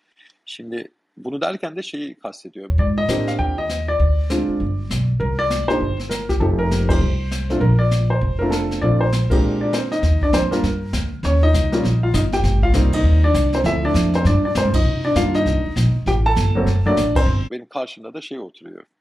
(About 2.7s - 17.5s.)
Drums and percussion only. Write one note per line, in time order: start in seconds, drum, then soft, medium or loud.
2.78 brush sweep soft
2.78 kick soft
3.09 snare medium
3.09 hi-hat pedal medium
3.27 snare soft
3.39 brush sweep soft
3.39 kick soft
3.69 snare medium
3.69 hi-hat pedal medium
4.00 brush sweep soft
4.00 kick soft
4.30 snare medium
4.30 hi-hat pedal medium
4.60 brush sweep soft
4.60 kick soft
4.91 snare medium
4.91 hi-hat pedal medium
5.20 brush sweep soft
5.20 kick soft
5.50 snare medium
5.50 hi-hat pedal medium
5.70 snare soft
5.81 brush sweep soft
5.81 kick soft
5.99 snare soft
6.11 snare medium
6.11 hi-hat pedal medium
6.29 kick soft
6.29 snare soft
6.41 brush sweep soft
6.41 kick soft
6.71 snare medium
6.71 hi-hat pedal soft
6.90 kick medium
6.90 ride medium
7.01 brush sweep soft
7.31 snare medium
7.31 hi-hat pedal medium
7.50 snare soft
7.61 brush sweep soft
7.61 kick soft
7.91 snare medium
7.91 hi-hat pedal medium
8.21 brush sweep soft
8.21 kick soft
8.52 snare medium
8.52 hi-hat pedal medium
8.71 snare soft
8.82 brush sweep soft
8.82 kick soft
9.13 snare medium
9.13 hi-hat pedal soft
9.31 kick medium
9.31 ride medium
9.42 brush sweep soft
9.73 snare medium
9.73 hi-hat pedal medium
9.92 snare soft
10.03 brush sweep soft
10.03 kick soft
10.03 snare soft
10.22 kick soft
10.33 kick soft
10.33 snare medium
10.33 hi-hat pedal medium
10.52 snare soft
10.63 brush sweep soft
10.63 kick soft
10.63 snare soft
10.93 kick soft
10.93 snare medium
10.93 hi-hat pedal medium
11.23 brush sweep soft
11.23 kick soft
11.23 snare soft
11.54 kick soft
11.54 snare medium
11.54 hi-hat pedal medium
11.72 snare soft
11.84 brush sweep soft
11.84 kick soft
11.84 snare soft
12.14 kick soft
12.14 snare medium
12.14 hi-hat pedal medium
12.32 snare soft
12.44 brush sweep soft
12.44 kick soft
12.44 snare soft
12.62 kick medium
12.74 snare medium
12.74 hi-hat pedal medium
12.92 kick medium
12.92 ride medium
13.04 brush sweep soft
13.34 kick soft
13.34 snare medium
13.34 hi-hat pedal medium
13.53 snare soft
13.64 brush sweep soft
13.64 kick soft
13.64 snare soft
13.95 kick soft
13.95 snare medium
13.95 hi-hat pedal medium
14.14 snare soft
14.25 brush sweep soft
14.25 kick soft
14.25 snare soft
14.55 kick soft
14.55 snare medium
14.55 hi-hat pedal medium
14.74 kick medium
14.74 ride medium
14.85 brush sweep soft
15.16 kick soft
15.16 snare medium
15.16 hi-hat pedal medium
15.34 snare soft
15.46 brush sweep soft
15.46 kick soft
15.46 snare soft
15.76 kick soft
15.76 snare medium
15.76 hi-hat pedal medium
16.06 brush sweep soft
16.06 kick soft
16.06 snare soft
16.36 kick soft
16.36 snare medium
16.36 hi-hat pedal medium
16.67 brush sweep soft
16.67 kick soft
16.67 snare soft
16.97 kick soft
16.97 snare medium
16.97 hi-hat pedal medium
17.15 kick medium
17.15 ride medium
17.27 brush sweep soft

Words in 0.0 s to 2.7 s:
Şimdi bunu derken de şeyi kastediyor.